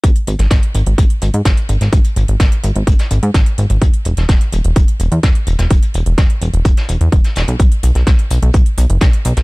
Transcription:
<<
  \new Staff \with { instrumentName = "Analog synth bass" } { \clef bass \time 4/4 \key e \lydian \tempo 4 = 127 gis,,16 r16 gis,,16 gis,,16 gis,,16 r16 gis,,16 gis,,16 gis,,16 r16 gis,,16 gis,16 gis,,16 r16 gis,,16 gis,,16 | gis,,16 r16 gis,,16 gis,,16 gis,,16 r16 gis,,16 gis,,16 gis,,16 r16 gis,,16 gis,16 gis,,16 r16 gis,,16 gis,,16 | e,,16 r16 e,,16 e,,16 e,,16 r16 e,,16 e,,16 r8 e,,16 e,16 e,,16 r16 e,,16 e,,16 | e,,16 r16 e,,16 e,,16 e,,16 r16 e,,16 e,,16 e,,16 r16 e,,16 e,16 e,,16 r16 e,,16 b,,16 |
b,,16 r16 b,,16 b,,16 b,,16 r16 b,,16 b,,16 b,,16 r16 b,,16 fis,,16 b,,16 r16 b,,16 b,,16 | }
  \new DrumStaff \with { instrumentName = "Drums" } \drummode { \time 4/4 <hh bd>16 hh16 hh16 <hh sn>16 <hh bd sn>16 hh16 hh16 hh16 <hh bd>16 hh16 hh16 hh16 <hh bd sn>16 hh16 hh16 <hh sn>16 | <hh bd>16 hh16 hh16 hh16 <hh bd sn>16 hh16 hh16 hh16 <hh bd>16 <hh sn>16 hh16 hh16 <hh bd sn>16 hh16 hh16 hh16 | <hh bd>16 hh16 hh16 <hh sn>16 <hh bd sn>16 hh16 hh16 hh16 <hh bd>16 hh16 hh16 hh16 <hh bd sn>16 hh16 hh16 <hh sn>16 | <hh bd>16 hh16 hh16 hh16 <hh bd sn>16 hh16 hh16 hh16 <hh bd>16 <hh sn>16 hh16 hh16 <hh bd>16 <hh sn>16 <hh sn>16 hh16 |
<hh bd>16 hh16 <hh hho>16 <hh sn>16 <hh bd sn>16 hh16 <hh hho>16 hh16 <hh bd>16 hh16 <hh hho>16 hh16 <hh bd sn>16 hh16 <hh hho>16 <hh sn>16 | }
>>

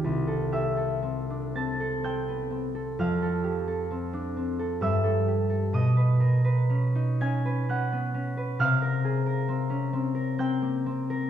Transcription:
\new Staff \with { instrumentName = "Harp" } { \time 3/4 \key c \phrygian \tempo 4 = 65 << { r8 <e'' e'''>4 <a'' a'''>8 <g'' g'''>4 | <f'' f'''>2 <fes'' fes'''>4 | <dis'' dis'''>4. <aes'' aes'''>8 <fis'' fis'''>4 | <f'' f'''>2 <g'' g'''>4 | } \\ { <c, g'>16 a'16 g'16 a'16 c'16 d'16 c'16 a'16 c'16 ces'16 c'16 a'16 | f,16 a'16 g'16 a'16 c'16 d'16 c'16 a'16 g,16 a'16 g'16 a'16 | b,16 b'16 bes'16 b'16 cis'16 dis'16 cis'16 b'16 cis'16 b16 cis'16 b'16 | c16 bes'16 aes'16 bes'16 c'16 des'16 c'16 bes'16 c'16 bes16 c'16 bes'16 | } >> }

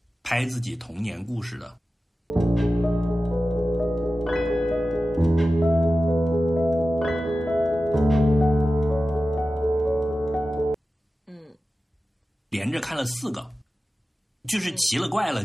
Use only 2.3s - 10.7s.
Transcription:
\new Staff \with { instrumentName = "Grand piano" } { \time 6/8 \key e \lydian \tempo 4. = 42 << { r8 dis''8 r4 <fis''' gis''' b''' dis''''>4 | r8 e''8 r4 <fis''' gis''' b'''>4 | r8 fis''8 r2 | } \\ { ais,,16 gis'8 gis'16 b'16 gis'16 dis''16 gis'16 b'16 gis'16 dis''16 gis'16 | e,16 gis'8 gis'16 b'16 gis'16 e''16 gis'16 b'16 gis'16 e''16 gis'16 | d,16 a'8 a'16 cis''16 a'16 fis''16 a'16 cis''16 a'16 fis''16 a'16 | } >> }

